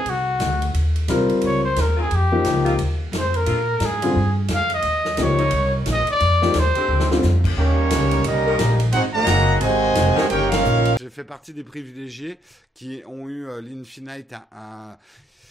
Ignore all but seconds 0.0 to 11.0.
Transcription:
Already playing: G#4
0.04 C2, ride
0.10 F#4
0.39 D2, snare, hi-hat pedal, ride
0.62 ride
0.74 D#2, ride
0.96 ride
1.08 C2 G3 C4 F4 A#4, snare, hi-hat pedal, ride
1.29 muted upright bass stroke, ride
1.41 C#2, ride
1.45 C#5
1.64 C5
1.76 D#2, snare, hi-hat pedal, ride
1.81 A#4
1.97 D#3 G#3 C4 F4 G#4
2.11 F2, ride
2.15 G4
2.32 F3 A#3 D#4 G4
2.44 C#2, snare, hi-hat pedal, ride
2.64 D#3 G#3 C4 F4, ride
2.78 D#2, ride
3.12 F2, snare, hi-hat pedal, ride
3.18 C5
3.34 A#4, ride
3.46 A#2 D3 G#3 A#3 F4, ride
3.80 G#2, snare, hi-hat pedal, ride
3.85 G#4
4.02 D3 G3 C4 F4, ride
4.16 G2
4.48 F2, snare, hi-hat pedal, ride
4.54 F5
4.70 ride
4.74 D#5
4.82 D#2, ride
5.05 snare
5.17 C#2 F3 A#3 D#4 G4, snare, hi-hat pedal, ride
5.23 C#5
5.38 G3 A#3 C#4 D#4, ride
5.51 C2, ride
5.86 A#1, snare, hi-hat pedal, ride
5.91 D#5
6.07 D5, muted upright bass stroke, ride
6.20 F2, ride
6.42 F3 A#3 D#4 G4, snare
6.54 D#2, snare, hi-hat pedal, ride
6.59 C5
6.75 D3 G#3 C4 G4, muted upright bass stroke, ride
6.88 D2
7.00 snare
7.11 D3 G3 C4 F4, snare
7.23 F2, snare, hi-hat pedal
7.44 kick, crash
7.57 D#2 D#3 G3 A#3 C#4 D#4 G4 C#5
7.90 C#2, snare, hi-hat pedal, ride
8.11 ride
8.24 C2 G3 A#3 C#4 D#4 G4 A#4 D#5, ride
8.47 D#3 A#3 C#4 A#4
8.59 A#1, snare, hi-hat pedal, ride
8.80 ride
8.92 G#1 C4 D#4 F#4 G#4 C5 F#5, ride
9.13 D#3 F#3 A#3 G#4 D#5 F#5 A#5
9.27 F#1 D#3 G#3 C4 F#4, snare, hi-hat pedal, ride
9.60 G#1 C3 D#3 G#3 F#4 C5 D#5 G#5, ride
9.95 F1, snare, hi-hat pedal, ride
10.16 D#3 A#3 C#4 G4, muted upright bass stroke, snare
10.28 G1 A#3 C#4 D#4 G4 A#4 C#5 G5, ride
10.50 A#3 C#4 D#4 F4 A#4 C#5 F5, snare, ride
10.63 A#1, hi-hat pedal
10.85 ride

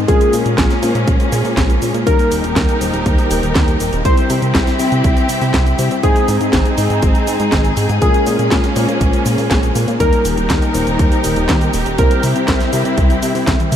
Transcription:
0.08 A#1 G#3 A#3 C#4 F4 G#4 A#4, kick, closed hi-hat, cabasa
0.21 closed hi-hat, cabasa
0.33 A#2, open hi-hat, cabasa
0.46 A#2, closed hi-hat, cabasa
0.58 A#1, kick, snare, clap, closed hi-hat, cabasa
0.70 snare, closed hi-hat, cabasa
0.82 A#2 G#3 C#4 F4 C5, open hi-hat, cabasa
0.95 A#2, closed hi-hat, cabasa
1.08 A#1, kick, closed hi-hat, cabasa
1.20 closed hi-hat, cabasa
1.32 A#2, open hi-hat, cabasa
1.45 A#2, open hi-hat, cabasa
1.57 A#1, kick, snare, clap, closed hi-hat, cabasa
1.70 closed hi-hat, cabasa
1.82 A#2, open hi-hat, cabasa
1.94 A#2, closed hi-hat, cabasa
2.06 D#2 D#3 G3 A#3 D#4 G4 A#4, kick, closed hi-hat, cabasa
2.19 closed hi-hat, cabasa
2.32 D#1, open hi-hat, cabasa
2.44 D#1, closed hi-hat, cabasa
2.56 D#2, kick, snare, clap, closed hi-hat, cabasa
2.69 closed hi-hat, cabasa
2.81 D#1 G3 A#3 D#4 C5, open hi-hat, cabasa
2.94 D#1, closed hi-hat, cabasa
3.06 D#2, kick, closed hi-hat, cabasa
3.18 closed hi-hat, cabasa
3.31 D#1, open hi-hat, cabasa
3.43 D#1, closed hi-hat, cabasa
3.56 D#2, kick, snare, clap, closed hi-hat, cabasa
3.68 closed hi-hat, cabasa
3.80 D#1, open hi-hat, cabasa
3.93 D#1, closed hi-hat, cabasa
4.05 C2 G3 C4 E4 G4 C5, kick, closed hi-hat, cabasa
4.17 closed hi-hat, cabasa
4.30 C3, open hi-hat, cabasa
4.42 C3, closed hi-hat, cabasa
4.55 C2, kick, snare, clap, closed hi-hat, cabasa
4.67 snare, closed hi-hat, cabasa
4.79 C3 G3 C4 E4 E5, open hi-hat, cabasa
4.92 C3, closed hi-hat, cabasa
5.04 C2, kick, closed hi-hat, cabasa
5.17 closed hi-hat, cabasa
5.29 C3, open hi-hat, cabasa
5.42 C3, open hi-hat, cabasa
5.54 C2, kick, snare, clap, closed hi-hat, cabasa
5.66 closed hi-hat, cabasa
5.78 C3 G3 C4 E4 E5, open hi-hat, cabasa
5.91 C3, closed hi-hat, cabasa
6.03 G#1 G#3 C4 D#4 G#4 C5, kick, closed hi-hat, cabasa
6.16 closed hi-hat, cabasa
6.28 G#2, open hi-hat, cabasa
6.41 G#2, closed hi-hat, cabasa
6.53 G#1, kick, snare, clap, closed hi-hat, cabasa
6.65 closed hi-hat, cabasa
6.78 G#2 G#3 C4 D#4 D#5, open hi-hat, cabasa
6.90 G#2, closed hi-hat, cabasa
7.02 G#1, kick, closed hi-hat, cabasa
7.15 closed hi-hat, cabasa
7.27 G#2, open hi-hat, cabasa
7.40 G#2, closed hi-hat, cabasa
7.52 G#1, kick, snare, clap, closed hi-hat, cabasa
7.65 closed hi-hat, cabasa
7.77 G#2, open hi-hat, cabasa
7.89 G#2, closed hi-hat, cabasa
8.02 A#1 G#3 A#3 C#4 F4 G#4 A#4, kick, closed hi-hat, cabasa
8.14 closed hi-hat, cabasa
8.27 A#2, open hi-hat, cabasa
8.39 A#2, closed hi-hat, cabasa
8.51 A#1, kick, snare, clap, closed hi-hat, cabasa
8.64 snare, closed hi-hat, cabasa
8.76 A#2 G#3 C#4 F4 C5, open hi-hat, cabasa
8.89 A#2, closed hi-hat, cabasa
9.01 A#1, kick, closed hi-hat, cabasa
9.13 closed hi-hat, cabasa
9.26 A#2, open hi-hat, cabasa
9.38 A#2, open hi-hat, cabasa
9.51 A#1, kick, snare, clap, closed hi-hat, cabasa
9.63 closed hi-hat, cabasa
9.75 A#2, open hi-hat, cabasa
9.88 A#2, closed hi-hat, cabasa
10.00 D#2 D#3 G3 A#3 D#4 G4 A#4, kick, closed hi-hat, cabasa
10.13 closed hi-hat, cabasa
10.25 D#1, open hi-hat, cabasa
10.38 D#1, closed hi-hat, cabasa
10.50 D#2, kick, snare, clap, closed hi-hat, cabasa
10.62 closed hi-hat, cabasa
10.74 D#1 G3 A#3 D#4 C5, open hi-hat, cabasa
10.87 D#1, closed hi-hat, cabasa
10.99 D#2, kick, closed hi-hat, cabasa
11.12 closed hi-hat, cabasa
11.24 D#1, open hi-hat, cabasa
11.36 D#1, closed hi-hat, cabasa
11.49 D#2, kick, snare, clap, closed hi-hat, cabasa
11.61 closed hi-hat, cabasa
11.74 D#1, open hi-hat, cabasa
11.86 D#1, closed hi-hat, cabasa
11.98 C2 G3 C4 E4 A#4 C5, kick, closed hi-hat, cabasa
12.11 closed hi-hat, cabasa
12.23 C3, open hi-hat, cabasa
12.36 C3, closed hi-hat, cabasa
12.48 C2, kick, snare, clap, closed hi-hat, cabasa
12.60 snare, closed hi-hat, cabasa
12.73 C3 G3 C4 E4 E5, open hi-hat, cabasa
12.85 C3, closed hi-hat, cabasa
12.98 C2, kick, closed hi-hat, cabasa
13.10 closed hi-hat, cabasa
13.23 C3, open hi-hat, cabasa
13.35 C3, open hi-hat, cabasa
13.47 C2, kick, snare, clap, closed hi-hat, high tom, cabasa
13.60 closed hi-hat, high tom, cabasa

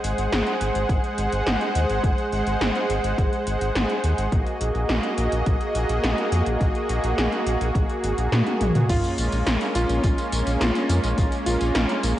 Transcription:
Already playing: G#3 G#4 C5 F#5
0.04 G#1, closed hi-hat
0.18 G#1, closed hi-hat
0.32 G#1, snare, closed hi-hat
0.47 closed hi-hat
0.61 G#1, closed hi-hat
0.75 G#1, closed hi-hat
0.89 G#1, kick, closed hi-hat
1.04 closed hi-hat
1.18 G#1, closed hi-hat
1.32 G#1, closed hi-hat
1.47 G#1, snare, closed hi-hat
1.61 closed hi-hat
1.75 D#2, closed hi-hat
1.90 G#1, closed hi-hat
2.04 G#1, kick, closed hi-hat
2.18 closed hi-hat
2.32 G#1, closed hi-hat
2.47 G#1, closed hi-hat
2.61 G#1, snare, closed hi-hat
2.75 closed hi-hat
2.90 G#1, closed hi-hat
3.04 G#1, closed hi-hat
3.18 G#1, kick, closed hi-hat
3.33 closed hi-hat
3.47 G#1, closed hi-hat
3.61 G#1, closed hi-hat
3.75 G#1, snare, closed hi-hat
3.89 closed hi-hat
4.04 D#2, closed hi-hat
4.18 G#1, closed hi-hat
4.32 A#1 A#3 F#4 G#4 D#5, kick, closed hi-hat
4.47 closed hi-hat
4.61 A#1, closed hi-hat
4.75 A#1, closed hi-hat
4.89 A#1, snare, closed hi-hat
5.03 closed hi-hat
5.18 A#1, closed hi-hat
5.32 A#1, closed hi-hat
5.46 A#1, kick, closed hi-hat
5.61 closed hi-hat
5.75 A#1, closed hi-hat
5.89 A#1, closed hi-hat
6.04 A#1, snare, closed hi-hat
6.18 closed hi-hat
6.32 F2, closed hi-hat
6.47 A#1, closed hi-hat
6.61 A#1, kick, closed hi-hat
6.75 closed hi-hat
6.89 A#1, closed hi-hat
7.04 A#1, closed hi-hat
7.18 A#1, snare, closed hi-hat
7.32 closed hi-hat
7.46 A#1, closed hi-hat
7.61 A#1, closed hi-hat
7.75 A#1, kick, closed hi-hat
7.90 closed hi-hat
8.04 G#1, closed hi-hat
8.18 A#1, closed hi-hat
8.32 A#2, snare, closed hi-hat, high tom
8.47 closed hi-hat, high tom
8.61 A#1, closed hi-hat, mid tom
8.75 A#2, closed hi-hat, mid tom
8.89 A#1 C#4 F4, kick, closed hi-hat, crash, tambourine
9.04 closed hi-hat, tambourine
9.18 A#1, closed hi-hat, tambourine
9.32 A#1, closed hi-hat, tambourine
9.46 A#1, snare, closed hi-hat, tambourine
9.61 closed hi-hat, tambourine
9.75 A#1 F4, closed hi-hat, tambourine
9.89 A#1, closed hi-hat, tambourine
10.03 A#1, kick, closed hi-hat, tambourine
10.18 closed hi-hat, tambourine
10.32 A#1, closed hi-hat, tambourine
10.47 A#1, closed hi-hat, tambourine
10.61 A#1 F4, snare, closed hi-hat, tambourine
10.75 closed hi-hat, tambourine
10.89 F2, closed hi-hat, tambourine
11.04 A#1, closed hi-hat, tambourine
11.18 A#1, kick, closed hi-hat, tambourine
11.32 closed hi-hat, tambourine
11.46 A#1 F4, closed hi-hat, tambourine
11.61 A#1, closed hi-hat, tambourine
11.75 A#1, snare, closed hi-hat, tambourine
11.89 closed hi-hat, tambourine
12.04 A#1, closed hi-hat, tambourine

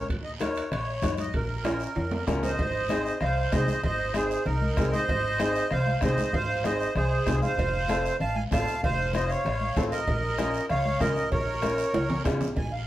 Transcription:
0.09 D#2, bombo low, high conga, low conga, high timbale, long guiro
0.24 D#5
0.40 D#4 F#4 A#4 C#5, bombo rim, high conga, high timbale, short guiro
0.55 high timbale, short guiro
0.71 A#1 C#5, bombo rim, high conga, low conga, high timbale, long guiro
1.02 F#2 D#4 F#4 C#5, bombo low, bombo rim, high conga, low conga, high timbale, short guiro
1.18 D#5, high conga, high timbale, short guiro
1.33 A#1 A#4, bombo low, high conga, low conga, high timbale, long guiro
1.65 C#4 F4 A#4, bombo rim, high conga, high timbale, short guiro
1.80 short guiro
1.95 F2, high conga, low conga, high timbale, long guiro
2.11 high conga, low timbale
2.27 C#2 C#4 F4 A#4, bombo low, bombo rim, high conga, low conga, low timbale, short guiro
2.43 C5 D#5, high conga, low timbale, short guiro
2.58 G#1, bombo low, cowbell, high conga, long guiro
2.89 C4 D#4 G#4, bombo rim, cowbell, high conga, short guiro
3.06 short guiro
3.21 C2 C5 F5, bombo rim, cowbell, high conga, low conga, long guiro
3.52 C2 C4 D#4 G#4 C5 D#5, bombo low, bombo rim, cowbell, high conga, low timbale, short guiro
3.68 high conga, short guiro
3.83 G#1 C5 D#5, bombo low, cowbell, high conga, low conga, long guiro
4.14 C4 D#4 G#4 C5, bombo rim, cowbell, high conga, short guiro
4.31 short guiro
4.46 C2 D#4 A#4, cowbell, high conga, low conga, long guiro
4.62 high conga
4.77 C2 C4 D#4 G#4, bombo low, bombo rim, cowbell, high conga, short guiro
4.92 C5 D#5, high conga, short guiro
5.09 G#1, bombo low, cowbell, high conga, low conga, long guiro
5.39 C4 D#4 G#4, bombo rim, cowbell, high conga, short guiro
5.55 short guiro
5.71 C2 C5 F5, bombo rim, cowbell, high conga, low conga, long guiro
5.86 high conga
6.01 C2 C4 D#4 G#4 C5 D#5, bombo low, bombo rim, cowbell, high conga, low conga, low timbale, short guiro
6.18 high conga, short guiro
6.33 G#1 C5 F5, bombo low, cowbell, high conga, low conga, long guiro
6.64 C4 D#4 G#4 C5 D#5, bombo rim, cowbell, high conga, short guiro
6.81 short guiro
6.95 C2 G#4 C5, bombo rim, cowbell, high conga, low conga, long guiro
7.26 C2 C4 D#4 G#4, bombo low, bombo rim, cowbell, high conga, low timbale, short guiro
7.42 C5 F5, high conga, short guiro
7.58 F1, bombo low, cowbell, high conga, long guiro
7.89 C4 F4 A4, bombo rim, cowbell, high conga, short guiro
8.06 short guiro
8.20 A1 F5 A5, cowbell, high conga, low conga, long guiro
8.35 F5 G#5, high conga
8.51 A1 C4 F4 A4 F5 A5, bombo low, bombo rim, cowbell, high conga, low conga, low timbale, short guiro
8.68 short guiro
8.83 F1 C5 F5, bombo low, cowbell, high conga, low conga, long guiro
9.13 C4 F4 C5 D#5, bombo rim, cowbell, high conga, short guiro
9.28 C#5 F5, short guiro
9.45 A1, bombo rim, cowbell, high conga, low conga, long guiro
9.61 high conga
9.76 A1 C4 F4 A4, bombo low, bombo rim, cowbell, high conga, low conga, short guiro
9.91 A#4 D#5, short guiro
10.07 A#1, bombo low, cowbell, high conga, low conga, long guiro
10.38 C#4 F4 A#4, bombo rim, cowbell, high conga, short guiro
10.54 short guiro
10.69 C#2 C#5 F5, bombo rim, cowbell, high conga, low conga, long guiro
10.85 high conga
11.00 C#2 C#4 F4 A#4 D#5, bombo low, bombo rim, cowbell, high conga, low conga, short guiro
11.16 short guiro
11.32 A#1 A#4 C#5, bombo low, cowbell, high conga, low conga, long guiro
11.62 C#4 F4 A#4, bombo rim, cowbell, high conga, short guiro
11.78 short guiro
11.94 C#2, cowbell, high conga, high timbale, long guiro
12.10 low conga, low timbale
12.24 C#2 C#4 F4 G#4, bombo low, bombo rim, cowbell, low timbale, short guiro
12.41 low conga, low timbale, short guiro
12.56 A#1 G#5, bombo low, cowbell, high conga, low conga, long guiro
12.72 F5

